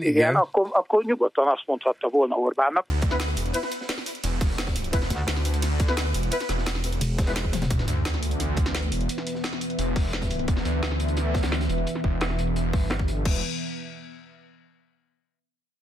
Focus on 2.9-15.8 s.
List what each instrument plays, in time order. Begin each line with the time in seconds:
Already playing: detuned saw bass D2
3.02 kick, closed hi-hat
3.11 brass ensemble B3 E4 B4, snare
3.20 snare, closed hi-hat, ride
3.28 closed hi-hat
3.37 detuned saw bass E1, closed hi-hat, open hi-hat
3.46 closed hi-hat
3.53 brass ensemble B3 E4 B4, closed hi-hat, ride
3.63 snare
3.71 closed hi-hat
3.81 snare
3.89 snare, closed hi-hat, ride
3.98 snare
4.06 closed hi-hat, open hi-hat
4.15 closed hi-hat
4.23 detuned saw bass E1, closed hi-hat, ride
4.41 kick, closed hi-hat, open hi-hat
4.58 snare, closed hi-hat, ride
4.67 kick, snare, closed hi-hat
4.76 closed hi-hat, open hi-hat
4.84 closed hi-hat
4.93 detuned saw bass E1, brass ensemble B3 E4 B4, kick, closed hi-hat, ride
5.02 snare
5.10 wobble bass D2, snare, closed hi-hat
5.27 detuned saw bass D2, snare, closed hi-hat, ride
5.36 snare
5.45 closed hi-hat, open hi-hat
5.54 closed hi-hat
5.62 snare, closed hi-hat, ride
5.80 kick, closed hi-hat
5.88 brass ensemble B3 E4 B4, snare
5.97 snare, closed hi-hat, ride
6.06 closed hi-hat
6.14 detuned saw bass E1, closed hi-hat, open hi-hat
6.23 closed hi-hat
6.31 brass ensemble B3 E4 B4, closed hi-hat, ride
6.40 snare, closed hi-hat
6.49 detuned saw bass E1, snare, closed hi-hat
6.58 snare
6.66 snare, closed hi-hat, ride
6.75 snare
6.84 snare, closed hi-hat, open hi-hat
6.93 closed hi-hat
7.01 wobble bass E1, closed hi-hat, ride
7.18 kick, snare, closed hi-hat
7.27 brass ensemble B3 E4 B4, snare, closed hi-hat
7.36 snare, closed hi-hat, ride
7.45 kick
7.53 snare, closed hi-hat, open hi-hat, high tom
7.62 snare, closed hi-hat, mid tom
7.70 detuned saw bass E1, analog synth pad E3 B3 B4 E5, kick, closed hi-hat, sub drop
7.79 snare
7.88 detuned saw bass D2, snare, closed hi-hat
8.05 detuned saw bass D2, snare, closed hi-hat
8.14 snare
8.23 closed hi-hat, open hi-hat
8.31 closed hi-hat
8.40 snare, closed hi-hat
8.57 kick, closed hi-hat
8.66 snare
8.75 snare, closed hi-hat
8.82 closed hi-hat
8.92 detuned saw bass E1, closed hi-hat, open hi-hat
9.01 closed hi-hat
9.09 closed hi-hat
9.18 snare
9.27 closed hi-hat
9.35 snare
9.44 snare, closed hi-hat
9.53 snare
9.61 closed hi-hat, open hi-hat
9.70 closed hi-hat
9.79 detuned saw bass E1, closed hi-hat
9.96 kick, closed hi-hat, open hi-hat
10.13 snare, closed hi-hat
10.21 kick, snare, closed hi-hat
10.30 closed hi-hat, open hi-hat
10.39 closed hi-hat
10.48 detuned saw bass E1, kick, closed hi-hat
10.57 snare
10.65 detuned saw bass D2, snare, closed hi-hat
10.83 detuned saw bass D2, snare, closed hi-hat
10.91 snare
11.00 closed hi-hat, open hi-hat
11.08 closed hi-hat
11.17 snare, closed hi-hat
11.34 kick, snare, closed hi-hat
11.43 snare, closed hi-hat
11.52 snare, closed hi-hat
11.61 snare, closed hi-hat
11.69 detuned saw bass E1, closed hi-hat, open hi-hat
11.78 closed hi-hat
11.87 closed hi-hat
11.95 snare
12.04 detuned saw bass E1, kick, closed hi-hat
12.21 detuned saw bass E1, snare, closed hi-hat
12.30 snare
12.39 detuned saw bass E1, closed hi-hat, open hi-hat
12.47 closed hi-hat
12.56 closed hi-hat
12.73 detuned saw bass G1, kick, closed hi-hat, open hi-hat
12.90 snare, closed hi-hat
12.99 kick
13.08 closed hi-hat, open hi-hat
13.17 closed hi-hat
13.25 detuned saw bass E1, kick, crash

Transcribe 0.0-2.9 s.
igen akkor, akkor nyugodtan azt mondhatta volna Orbánnak,